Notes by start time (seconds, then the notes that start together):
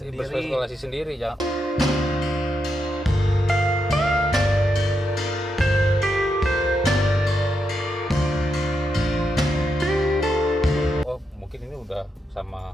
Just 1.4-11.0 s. Already playing: D4 F4 C5
1.78 D2, snare, ride
2.22 ride
2.64 ride
3.06 G1 F4 A4 A#4, kick, ride
3.48 F5, ride
3.90 D2 F5, ride
4.32 G1 D5, snare, ride
4.75 ride
5.17 ride
5.58 G1 C5, kick, snare, ride
6.01 G4, ride
6.42 C5, kick, ride
6.84 G1 D5, snare, ride
7.26 ride
7.69 ride
8.10 D2 D4 F4 C5, kick, ride
8.53 ride
8.94 A1, ride
9.37 D2, snare, ride
9.80 G4, ride
10.22 A4, ride
10.64 D2, kick, snare, ride